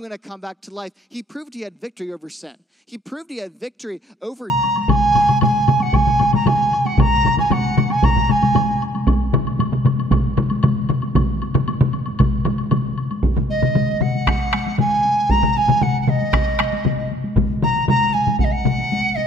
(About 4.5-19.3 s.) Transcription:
Already playing: dizi A#5
4.63 taiko high, high woodblock
4.76 taiko high, high woodblock
4.83 dizi A#5
4.88 dizi G#5, taiko, taiko low-mid, taiko mid, taiko high, high woodblock
5.15 taiko low-mid, taiko mid, taiko high, high woodblock
5.29 taiko low-mid, taiko mid, taiko high, high woodblock
5.41 dizi G#5, taiko low-mid, taiko mid, taiko high, high woodblock
5.68 taiko low-mid, taiko mid, taiko high, high woodblock
5.80 dizi F#5, taiko high, high woodblock
5.93 dizi G#5, taiko, taiko low-mid, taiko mid, taiko high, high woodblock
6.07 taiko low-mid, taiko mid
6.19 taiko low-mid, taiko mid, taiko high, high woodblock
6.33 dizi A#5, taiko low-mid, taiko mid, taiko high, high woodblock
6.46 dizi G#5, taiko low-mid, taiko mid, taiko high, high woodblock
6.73 high woodblock
6.85 dizi F#5, taiko high, high woodblock
6.98 dizi A#5, taiko, taiko low-mid, taiko mid, taiko high, high woodblock
7.24 taiko low-mid, taiko mid, taiko high, high woodblock
7.37 dizi G#5, taiko low-mid, taiko mid, taiko high, high woodblock
7.50 dizi F#5, taiko low-mid, taiko mid, taiko high, high woodblock
7.77 taiko low-mid, taiko mid, taiko high, high woodblock
7.90 dizi G#5, taiko high, high woodblock
8.03 dizi A#5, taiko, taiko low-mid, taiko mid, taiko high, high woodblock
8.16 taiko low-mid, taiko mid
8.29 dizi G#5, taiko low-mid, taiko mid, taiko high, high woodblock
8.42 taiko low-mid, taiko mid, taiko high, high woodblock
8.55 taiko low-mid, taiko mid, taiko high, high woodblock
8.82 high woodblock
8.95 taiko high, high woodblock
9.07 taiko, taiko high, high woodblock
9.33 taiko low-mid, taiko mid, taiko high, high woodblock
9.47 taiko high, high woodblock
9.59 taiko low-mid, taiko mid, taiko high, high woodblock
9.72 taiko low-mid, taiko mid
9.85 taiko low-mid, taiko mid, taiko high, high woodblock
9.99 taiko high, high woodblock
10.11 taiko, taiko low-mid, taiko mid, taiko high, high woodblock
10.37 taiko low-mid, taiko mid, taiko high, high woodblock
10.50 taiko high, high woodblock
10.63 taiko low-mid, taiko mid, taiko high, high woodblock
10.89 taiko low-mid, taiko mid, high woodblock
11.02 taiko high, high woodblock
11.15 taiko, taiko low-mid, taiko mid, taiko high, high woodblock
11.42 taiko high, high woodblock
11.54 taiko low-mid, taiko mid, taiko high, high woodblock
11.68 taiko high, high woodblock
11.81 taiko low-mid, taiko mid
11.93 taiko high, high woodblock
12.06 taiko high, high woodblock
12.19 taiko, taiko low-mid, taiko mid, taiko high, high woodblock
12.45 taiko low-mid, taiko mid, taiko high, high woodblock
12.58 high woodblock
12.71 taiko low-mid, taiko mid, taiko high, high woodblock
12.98 high woodblock
13.11 taiko high, high woodblock
13.23 taiko, taiko high
13.37 taiko low-mid, taiko mid
13.50 dizi D#5, taiko high
13.62 taiko low-mid, taiko mid, taiko high
13.75 taiko low-mid, taiko mid, taiko high
14.01 dizi F#5, taiko low-mid, taiko mid, taiko high
14.15 taiko high
14.27 taiko rim, taiko, taiko high
14.53 taiko rim, taiko high
14.66 taiko high
14.78 dizi G#5, taiko low-mid, taiko mid, taiko high
15.05 taiko high
15.29 dizi A#5, taiko, taiko high
15.43 taiko low-mid, taiko mid
15.57 dizi G#5, taiko high
15.68 taiko low-mid, taiko mid, taiko high
15.81 dizi F#5, taiko low-mid, taiko mid, taiko high
16.01 dizi F#5
16.08 dizi D#5, taiko low-mid, taiko mid, taiko high
16.21 taiko high
16.33 taiko rim, taiko, taiko high
16.59 taiko rim, taiko high
16.73 taiko high
16.85 taiko low-mid, taiko mid, taiko high
17.12 taiko high
17.24 taiko high
17.36 taiko, taiko low-mid, taiko mid, taiko high
17.62 dizi A#5, taiko low-mid, taiko mid, taiko high
17.76 taiko high
17.88 dizi A#5, taiko low-mid, taiko mid, taiko high
18.13 dizi G#5, taiko high
18.27 taiko low-mid, taiko mid, taiko high
18.39 dizi F#5, taiko, taiko high
18.44 dizi D#5
18.52 dizi F#5
18.65 taiko low-mid, taiko mid, taiko high
18.79 taiko high
18.92 taiko high
19.16 dizi D#5, taiko high

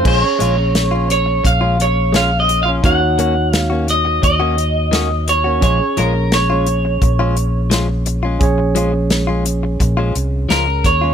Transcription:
0.03 fingered electric bass A#1, clean electric guitar G#3 C#4, tine electric piano C#4 G#4 C#5, kick, crash
0.07 clean electric guitar F4 C5
0.19 clean electric guitar C#5, muted clean electric guitar stroke
0.39 fingered electric bass A#1, clean electric guitar G#3 C#4 F4, closed hi-hat
0.57 muted clean electric guitar stroke
0.75 snare, closed hi-hat
0.91 clean electric guitar C#4 F4
1.08 clean electric guitar C#5, muted clean electric guitar stroke, closed hi-hat
1.26 muted clean electric guitar stroke
1.44 fingered electric bass A#1, clean electric guitar F5, muted clean electric guitar stroke, kick, closed hi-hat
1.61 clean electric guitar G#3 C#4 F4
1.78 clean electric guitar C#5, muted clean electric guitar stroke, closed hi-hat
2.12 clean electric guitar G#3 C#4 F4 F5, snare, closed hi-hat
2.31 muted clean electric guitar stroke
2.40 clean electric guitar D#5
2.48 muted clean electric guitar stroke, closed hi-hat
2.63 clean electric guitar F4 F5
2.69 clean electric guitar C#4
2.82 fingered electric bass D#2, clean electric guitar D#3 A#3 C#4 F#4 F#5, tine electric piano D#4 F#4 C#5, kick, closed hi-hat
3.01 muted clean electric guitar stroke
3.18 clean electric guitar D#3 A#3 C#4 F#4, closed hi-hat
3.36 muted clean electric guitar stroke
3.52 clean electric guitar F5, snare, closed hi-hat
3.70 clean electric guitar A#3 C#4 F#4
3.88 clean electric guitar D#5, muted clean electric guitar stroke, closed hi-hat
4.05 muted clean electric guitar stroke
4.22 fingered electric bass D#2, clean electric guitar D#5, muted clean electric guitar stroke, kick, closed hi-hat
4.40 clean electric guitar D#3 A#3 C#4 F#4
4.57 muted clean electric guitar stroke, closed hi-hat
4.91 clean electric guitar D#3 A#3 C#4 F#4, snare, closed hi-hat
5.10 muted clean electric guitar stroke
5.28 clean electric guitar C#5, muted clean electric guitar stroke, closed hi-hat
5.44 clean electric guitar A#3 C#4 F#4
5.60 fingered electric bass A#1, clean electric guitar F3 G#3 C#4 F4 C#5, tine electric piano C#4 G#4 C#5, kick, closed hi-hat
5.80 muted clean electric guitar stroke
5.97 fingered electric bass A#1, clean electric guitar F3 G#3 C#4 F4 A#4, closed hi-hat
6.15 muted clean electric guitar stroke
6.32 clean electric guitar C#5, snare, closed hi-hat
6.50 clean electric guitar G#3 C#4 F4
6.66 muted clean electric guitar stroke, closed hi-hat
6.85 muted clean electric guitar stroke
7.02 fingered electric bass A#1, muted clean electric guitar stroke, kick, closed hi-hat
7.19 clean electric guitar F3 G#3 C#4 F4
7.36 muted clean electric guitar stroke, closed hi-hat
7.70 clean electric guitar F3 G#3 C#4 F4, snare, closed hi-hat
7.89 muted clean electric guitar stroke
8.06 muted clean electric guitar stroke, closed hi-hat
8.23 clean electric guitar G#3 C#4 F4
8.39 fingered electric bass A#1, tine electric piano C#4 G#4 C#5, kick, closed hi-hat
8.58 muted clean electric guitar stroke
8.75 clean electric guitar F3 G#3 C#4 F4, closed hi-hat
8.93 muted clean electric guitar stroke
9.10 snare, closed hi-hat
9.27 clean electric guitar G#3 C#4 F4
9.45 muted clean electric guitar stroke, closed hi-hat
9.63 muted clean electric guitar stroke
9.80 fingered electric bass A#1, muted clean electric guitar stroke, kick, closed hi-hat
9.97 clean electric guitar F3 G#3 C#4 F4
10.15 fingered electric bass C2, muted clean electric guitar stroke, closed hi-hat
10.49 fingered electric bass C#2, clean electric guitar F3 G#3 C#4 F4 A#4, snare, closed hi-hat
10.67 muted clean electric guitar stroke
10.84 fingered electric bass D#2, clean electric guitar C#5, muted clean electric guitar stroke, kick, closed hi-hat
11.01 clean electric guitar G#3 C#4 F4

